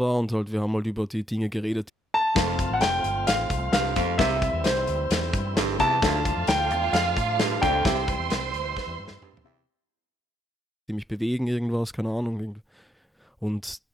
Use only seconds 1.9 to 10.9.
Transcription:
2.14 2.77 A5 loud
2.35 2.66 F1 loud
2.35 2.54 F2 medium
2.35 4.18 F3 medium
2.35 4.18 A3 medium
2.35 3.05 C4 medium
2.35 4.17 C4 medium
2.35 4.18 F4 medium
2.35 3.06 A4 medium
2.35 3.06 F5 medium
2.35 kick loud
2.35 snare loud
2.35 closed hi-hat medium
2.59 kick medium
2.59 closed hi-hat medium
2.70 2.80 A1 medium
2.70 2.81 F#5 medium
2.81 3.01 F1 medium
2.81 3.29 G5 medium
2.81 snare loud
2.81 closed hi-hat medium
3.04 3.24 G1 medium
3.04 closed hi-hat medium
3.27 3.47 A1 medium
3.27 3.71 F5 medium
3.27 snare loud
3.27 closed hi-hat loud
3.50 3.70 C2 medium
3.50 kick medium
3.50 closed hi-hat medium
3.72 3.93 C2 loud
3.72 3.92 G2 medium
3.72 4.16 F5 medium
3.72 snare loud
3.72 closed hi-hat medium
3.96 4.15 F2 medium
3.96 4.16 F2 medium
3.96 4.14 C4 medium
3.96 4.14 A4 medium
3.96 4.14 F5 medium
3.96 kick medium
3.96 snare soft
3.96 closed hi-hat medium
4.18 4.49 C2 medium
4.18 4.84 C3 medium
4.18 4.38 C3 medium
4.18 6.00 E3 medium
4.18 6.00 G3 medium
4.18 4.89 C4 medium
4.18 6.00 C4 medium
4.18 6.00 E4 medium
4.18 4.89 G4 medium
4.18 4.66 E5 medium
4.18 4.89 E5 medium
4.18 kick loud
4.18 snare loud
4.18 closed hi-hat medium
4.42 kick medium
4.42 closed hi-hat medium
4.53 4.65 E2 medium
4.64 4.85 C2 medium
4.64 5.52 C5 medium
4.64 snare loud
4.64 closed hi-hat medium
4.87 5.08 D2 medium
4.87 closed hi-hat medium
5.10 5.31 E2 medium
5.10 snare loud
5.10 closed hi-hat loud
5.33 5.54 G2 medium
5.33 kick loud
5.33 closed hi-hat medium
5.56 5.76 G1 medium
5.56 5.75 G2 medium
5.56 snare loud
5.56 closed hi-hat medium
5.79 5.98 E2 medium
5.79 6.00 C3 medium
5.79 5.97 C4 medium
5.79 5.97 G4 medium
5.79 5.97 E5 medium
5.79 6.44 A5 loud
5.79 kick medium
5.79 closed hi-hat medium
6.01 6.32 D2 medium
6.01 6.21 D2 medium
6.01 6.67 D3 medium
6.01 7.84 F3 medium
6.01 7.84 A3 medium
6.01 6.71 D4 medium
6.01 7.84 D4 medium
6.01 7.82 F4 medium
6.01 7.84 F4 medium
6.01 6.72 A4 medium
6.01 6.08 E5 medium
6.01 7.82 F5 loud
6.01 kick loud
6.01 snare loud
6.01 closed hi-hat medium
6.08 6.75 F5 medium
6.25 kick loud
6.25 closed hi-hat medium
6.37 6.47 F2 medium
6.47 6.71 D2 loud
6.47 6.95 G5 medium
6.47 snare loud
6.47 closed hi-hat medium
6.70 6.91 E2 medium
6.70 closed hi-hat medium
6.93 7.13 F2 medium
6.93 7.64 F5 medium
6.93 snare medium
6.93 closed hi-hat loud
7.16 7.56 A2 medium
7.16 kick medium
7.16 closed hi-hat medium
7.39 7.58 G2 medium
7.39 snare loud
7.39 closed hi-hat medium
7.61 7.82 C#2 medium
7.61 7.81 F2 medium
7.61 7.79 D4 medium
7.61 7.80 A4 medium
7.61 7.80 F5 medium
7.61 9.17 G5 medium
7.61 kick loud
7.61 snare soft
7.61 closed hi-hat medium
7.84 8.15 C2 loud
7.84 8.49 C3 medium
7.84 8.04 C3 medium
7.84 9.66 E3 medium
7.84 9.66 G3 medium
7.84 8.54 C4 medium
7.84 9.66 C4 medium
7.84 9.66 E4 medium
7.84 8.55 G4 medium
7.84 9.63 C5 medium
7.84 8.55 E5 medium
7.84 9.63 C6 loud
7.84 kick loud
7.84 snare loud
7.84 closed hi-hat medium
8.08 kick loud
8.08 closed hi-hat medium
8.19 8.29 E2 medium
8.30 8.50 C2 loud
8.30 snare loud
8.30 closed hi-hat medium
8.53 8.73 D2 medium
8.53 closed hi-hat medium
8.77 kick medium
8.77 snare medium
8.87 8.97 E2 medium
8.99 9.09 G2 loud
9.08 9.20 G2 medium
9.08 snare medium
9.21 9.40 G2 medium
9.21 muted fingered electric bass stroke soft
9.21 mid tom medium
9.33 9.43 A#2 medium
9.37 floor tom loud
9.44 9.63 E2 medium
9.44 9.64 C3 medium
9.44 9.62 C4 medium
9.44 9.62 G4 medium
9.44 9.62 E5 loud

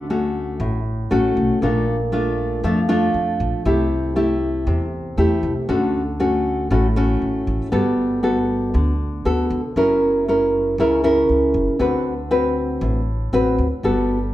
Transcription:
0.00 0.57 D2 medium
0.00 0.58 D3 soft
0.10 0.78 A3 soft
0.10 0.78 C#4 medium
0.10 0.79 F#4 medium
0.60 1.08 A1 medium
0.60 1.60 A2 medium
1.11 1.35 A1 medium
1.11 1.58 A3 medium
1.11 1.58 C#4 medium
1.11 1.58 F#4 medium
1.37 1.49 B1 medium
1.62 2.60 A#1 medium
1.62 2.62 A#2 medium
1.62 1.95 A3 medium
1.62 1.96 D4 medium
1.62 1.96 F4 medium
2.12 2.60 A3 soft
2.12 2.60 D4 medium
2.12 2.60 F4 medium
2.64 3.11 F2 medium
2.64 3.63 F3 medium
2.64 2.79 A3 medium
2.64 2.79 D4 medium
2.64 2.79 F4 medium
2.89 3.61 A3 medium
2.89 3.61 D4 medium
2.89 3.62 F4 medium
3.14 3.38 F2 medium
3.40 3.52 A#1 medium
3.65 4.63 C2 medium
3.65 4.65 C3 medium
3.65 4.13 A3 medium
3.65 4.13 E4 medium
3.65 4.13 G4 medium
4.16 4.85 A3 medium
4.16 4.85 E4 medium
4.16 4.85 G4 medium
4.67 5.14 E2 medium
4.67 5.67 C3 medium
5.18 5.42 E2 medium
5.18 5.52 A3 medium
5.18 5.52 E4 medium
5.18 5.53 G4 medium
5.43 5.55 C2 medium
5.69 6.67 D2 medium
5.69 6.68 D3 medium
5.69 6.02 A3 soft
5.69 6.02 C#4 soft
5.69 6.02 F#4 medium
6.20 6.67 A3 soft
6.20 6.67 C#4 medium
6.20 6.67 F#4 medium
6.70 7.18 A1 medium
6.70 7.70 A2 medium
6.70 6.86 A3 medium
6.70 6.86 C#4 soft
6.70 6.86 F#4 medium
6.96 7.69 A3 medium
6.96 7.69 C#4 medium
6.96 7.69 F#4 medium
7.22 7.46 A1 medium
7.47 7.59 A1 medium
7.72 8.70 G1 medium
7.72 8.72 G3 soft
7.72 8.19 B3 medium
7.72 8.19 F#4 soft
7.72 8.20 A4 medium
8.23 8.92 B3 soft
8.23 8.92 F#4 soft
8.23 8.92 A4 medium
8.74 9.22 D2 loud
8.74 9.74 D3 medium
9.25 9.49 D2 medium
9.25 9.60 B3 soft
9.25 9.60 F#4 soft
9.25 9.60 A4 medium
9.51 9.63 C#2 medium
9.76 10.74 F#1 medium
9.76 10.76 F#3 medium
9.76 10.23 C#4 medium
9.76 10.24 E4 medium
9.76 10.24 A#4 medium
10.28 10.75 C#4 soft
10.28 10.75 E4 soft
10.28 10.75 A#4 medium
10.78 11.26 C#2 medium
10.78 11.78 C#3 medium
10.78 11.00 C#4 medium
10.78 11.00 E4 medium
10.78 11.01 A#4 medium
11.04 11.76 C#4 medium
11.04 11.76 E4 medium
11.04 11.76 A#4 medium
11.29 11.53 C#2 medium
11.54 11.66 F#1 medium
11.79 12.78 D2 medium
11.79 12.79 D3 medium
11.79 12.13 C4 medium
11.79 12.13 F#4 soft
11.79 12.13 B4 medium
12.31 12.99 C4 medium
12.31 13.00 F#4 medium
12.31 13.00 B4 medium
12.81 13.29 A1 loud
12.81 13.81 A2 medium
13.33 13.56 A1 medium
13.33 13.66 C4 medium
13.33 13.66 F#4 medium
13.33 13.66 B4 medium
13.58 13.70 D2 medium
13.83 14.34 G1 medium
13.83 14.34 G3 medium
13.83 14.17 B3 medium
13.83 14.17 F#4 soft
13.83 14.17 A4 medium

